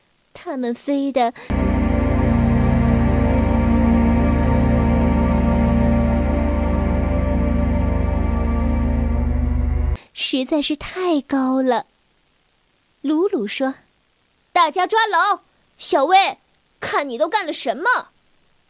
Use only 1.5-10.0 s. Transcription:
Already playing: synth drone G1 D2, cello section G2 C3 F3 A#3 D4
9.13 cello section B2

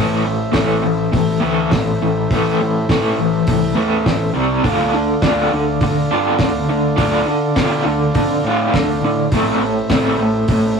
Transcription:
Already playing: picked electric bass A1, overdriven electric guitar A2 E3 A3, transistor combo organ A4 C5
0.00 transistor combo organ E5
0.25 overdriven electric guitar A2 E3
0.52 picked electric bass A1, overdriven electric guitar A2 E3 A3, kick, snare, open hi-hat
0.83 picked electric bass A1, overdriven electric guitar A2 E3
1.12 picked electric bass A1, overdriven electric guitar A2 E3, kick, open hi-hat
1.40 picked electric bass D2, overdriven electric guitar A2 E3 A3
1.71 picked electric bass A1, overdriven electric guitar A2 E3, kick, snare, open hi-hat
2.02 picked electric bass A1, overdriven electric guitar A2 E3
2.30 picked electric bass A1, overdriven electric guitar A2 E3 A3, kick, open hi-hat
2.60 picked electric bass A2, overdriven electric guitar A2 E3
2.89 overdriven electric guitar A2 E3 A3, picked electric bass A2, kick, snare, open hi-hat
3.17 picked electric bass A1, overdriven electric guitar A2 E3
3.47 picked electric bass C2, overdriven electric guitar A2 E3, kick, open hi-hat
3.75 picked electric bass E2, overdriven electric guitar A2 E3 A3
4.06 picked electric bass A1, overdriven electric guitar A2 E3, kick, snare, open hi-hat
4.34 picked electric bass C2, overdriven electric guitar C3 G3 C4
4.62 picked electric bass D2, overdriven electric guitar D3 D4 F4, transistor combo organ A4 D5 F5, kick, open hi-hat
4.94 overdriven electric guitar D3 D4
5.22 picked electric bass D2, overdriven electric guitar D3 D4 F4, kick, snare, open hi-hat
5.52 picked electric bass D2, overdriven electric guitar D3 D4
5.81 picked electric bass D2, overdriven electric guitar D3 D4, kick, open hi-hat
6.11 picked electric bass G2, overdriven electric guitar D3 D4 F4
6.39 picked electric bass D2, overdriven electric guitar D3 D4, kick, snare, open hi-hat
6.69 picked electric bass D2, overdriven electric guitar D3 D4
6.97 picked electric bass D2, overdriven electric guitar D3 D4 F4, kick, open hi-hat
7.25 picked electric bass D3, overdriven electric guitar D3 D4
7.56 overdriven electric guitar D3 D4 F4, picked electric bass D3, kick, snare, open hi-hat
7.85 picked electric bass D2, overdriven electric guitar D3 D4
8.14 picked electric bass F2, overdriven electric guitar D3 D4, kick, open hi-hat
8.44 picked electric bass A2, overdriven electric guitar D3 D4 F4
8.73 picked electric bass D2, overdriven electric guitar D3 D4, kick, snare, open hi-hat
9.01 picked electric bass A2, overdriven electric guitar D3 D4
9.31 picked electric bass A1, overdriven electric guitar A2 A3, transistor combo organ A4 C5, kick, open hi-hat
9.36 overdriven electric guitar C4, transistor combo organ E5
9.63 overdriven electric guitar A2 A3
9.90 picked electric bass A1, overdriven electric guitar A2 A3 C4, kick, snare, open hi-hat
10.17 picked electric bass A1, overdriven electric guitar A2 A3
10.48 picked electric bass A1, overdriven electric guitar A2, kick, open hi-hat
10.52 overdriven electric guitar A3

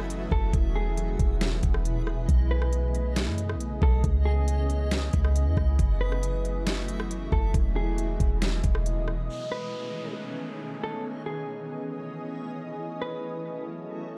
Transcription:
Already playing: 808-style bass F#1, ambient pad C#3 E3 F#3 A3 E4, synth texture A3 F#4 E5
0.10 closed hi-hat
0.31 808-style bass F#1, clean electric guitar A4, kick
0.53 808-style bass E1, ambient pad B2 B3 E4 G#4, synth texture G#3 E4 D#5, kick, closed hi-hat
0.76 clean electric guitar G#4
0.97 closed hi-hat
1.19 808-style bass E1, kick, closed hi-hat
1.41 snare, closed hi-hat
1.63 808-style bass E1, kick, closed hi-hat
1.74 cross-stick
1.85 closed hi-hat
1.96 808-style bass D#1
2.07 cross-stick
2.12 808-style bass E1
2.29 808-style bass B1, ambient pad C#3 A3 B3 D#5, synth texture A3 G#4 C#5, kick, closed hi-hat
2.51 clean electric guitar B4
2.62 cross-stick
2.73 closed hi-hat
2.95 closed hi-hat
3.16 snare, closed hi-hat
3.27 808-style bass F#2
3.38 closed hi-hat
3.49 cross-stick
3.55 808-style bass B1
3.60 closed hi-hat
3.82 808-style bass B1, clean electric guitar A4, kick
4.04 808-style bass C#2, ambient pad E3, synth texture B3 E4, kick, closed hi-hat
4.25 clean electric guitar G#4
4.48 closed hi-hat
4.70 closed hi-hat
4.91 snare, closed hi-hat
5.13 808-style bass C#2, kick, closed hi-hat
5.25 cross-stick
5.36 closed hi-hat
5.46 808-style bass E2
5.57 808-style bass C#2, kick, cross-stick
5.79 808-style bass F#1, ambient pad F#3 A3 E4, synth texture A3 F#4 E5, kick, closed hi-hat
6.01 clean electric guitar B4
6.12 cross-stick
6.23 closed hi-hat
6.45 closed hi-hat
6.67 snare, closed hi-hat
6.88 closed hi-hat
7.00 cross-stick
7.11 closed hi-hat
7.32 808-style bass F#1, clean electric guitar A4, kick
7.54 808-style bass E1, ambient pad B2 G#3 D#5, synth texture G#3 E4 D#5, kick, closed hi-hat
7.76 clean electric guitar G#4
7.98 closed hi-hat
8.20 808-style bass E1, kick, closed hi-hat
8.42 snare, closed hi-hat
8.64 808-style bass E1, kick, closed hi-hat
8.75 cross-stick
8.86 closed hi-hat
8.97 808-style bass D#1
9.08 cross-stick
9.13 808-style bass E1
9.29 ambient pad D#3 A3 B3 C#4 G#4, synth texture A3 D#4 G#4 B4 C#5, downlifter
9.52 clean electric guitar B4
10.84 clean electric guitar A4
11.05 ambient pad E3 G#4 D#5, synth texture B3 E4 D#5
11.26 clean electric guitar G#4
12.80 ambient pad F#3 A3 E4 A4, synth texture A3 F#4 E5
13.02 clean electric guitar B4

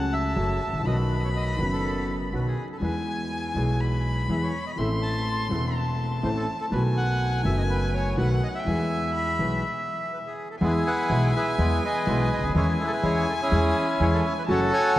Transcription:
Already playing: upright bass C#2, grand piano C#2 C#3 F#3 A3 F#4, bandoneon F#5, violin A5
0.13 bandoneon E5
0.36 upright bass F#1, grand piano F#2 C#3 F#3 A3 F#4
0.67 upright bass G#1, grand piano G#1
0.73 grand piano A1, upright bass A1
0.79 upright bass A#1, grand piano A#1
0.83 upright bass B1, grand piano B1 B2 D#3 F#3 B3 F#4, bandoneon D#5, violin B5
1.11 bandoneon B4
1.20 bandoneon D#5
1.24 bandoneon C#5
1.36 bandoneon D#5
1.57 upright bass F#1, grand piano F#1 F#2 D#3 F#3 B3
1.61 grand piano F#4, bandoneon B4
1.73 bandoneon A4
2.32 upright bass B1, grand piano B1 B2 D#3 F#3 B3 F#4, bandoneon B4
2.47 bandoneon G#4
2.72 bandoneon A4
2.80 upright bass E2, grand piano E2 E3 G#3 B3, bandoneon B4, violin G#5
2.84 grand piano G#4
3.08 bandoneon G#5
3.54 upright bass B1, grand piano B1 B2 E3 G#3 B3 G#4
3.80 violin B5
4.28 upright bass E2, grand piano E2 E3 G#3 B3 G#4, bandoneon E5
4.43 bandoneon C#5
4.66 bandoneon D#5
4.76 grand piano A1 A2 E3 A3 C4 A4, upright bass A1, bandoneon E5, violin C6
5.02 bandoneon A5
5.49 grand piano E1 E2 E3 A3 C4 A4, upright bass E1
5.77 violin A5
6.23 grand piano A1 A2 E3 A3 C4 A4, upright bass A1, bandoneon C5
6.36 bandoneon A4
6.61 bandoneon A4
6.70 upright bass B1, grand piano B1 B2 D#3 A3 B3, bandoneon B4, violin G#5
6.74 grand piano F#4
6.97 bandoneon F#5
7.42 grand piano F#1 F#2 D#3 A3 B3, upright bass F#1, bandoneon E5
7.47 grand piano F#4
7.58 bandoneon D#5
7.70 bandoneon B4
7.94 bandoneon C#5
8.17 grand piano B1 B2 D#3 A3 B3 F#4, upright bass B1, bandoneon B4, violin F#5
8.43 bandoneon D#5
8.55 bandoneon E5
8.60 violin G5
8.65 upright bass E2, grand piano E2 E3 G#3 B3, violin G#5
8.69 grand piano G#4
9.15 violin B5
9.39 upright bass B1, grand piano B1 B2 E3 G#3 B3 G#4
10.13 bandoneon B4
10.27 bandoneon G#4
10.50 bandoneon A4
10.61 upright bass E2, grand piano E2 E3 G#3 B3 G#4, bandoneon G#3 B3 E4 G#4 B4, violin G#5
10.87 bandoneon B4 F#5
11.10 upright bass B1, grand piano B1 B2 E3 G#3 B3 G#4, bandoneon G#3 B3 E4
11.36 bandoneon G#4 B4 E5
11.58 upright bass E2, grand piano E2 E3 G#3 B3 G#4, bandoneon G#3 B3 E4
11.85 bandoneon G#4 B4 D#5
12.06 grand piano B1 B2 E3 G#3 B3 G#4, upright bass B1, bandoneon G#3 B3 E4
12.33 grand piano C#2, bandoneon D#5
12.38 upright bass C#2
12.43 upright bass D2, grand piano D2
12.49 upright bass D#2, grand piano D#2
12.55 upright bass E2, grand piano E2 E3 G#3 C#4 G#4, bandoneon G#3 C#4 E4 G#4 C#5, violin G#5
12.84 bandoneon A4 B4
12.93 bandoneon B4
13.03 grand piano E2 E3 G#3 C#4 G#4, upright bass E2, bandoneon G#3 C#4 E4 C#5
13.29 bandoneon A4
13.42 bandoneon C#4 E4 G#4
13.51 upright bass E2, grand piano E2 E3 G#3 C#4 G#4, bandoneon G#3 C#4 E4
14.00 upright bass E2, grand piano E2 E3 G#3 C#4 G#4, bandoneon G#3 C#4 E4 C#5
14.14 bandoneon A4
14.38 bandoneon B4
14.47 upright bass F#1, grand piano F#2 C#3 F#3 A3 F#4, bandoneon A3 C#4 F#4 A4 C#5, violin A5
14.73 bandoneon C#5 G#5
14.96 bandoneon A3

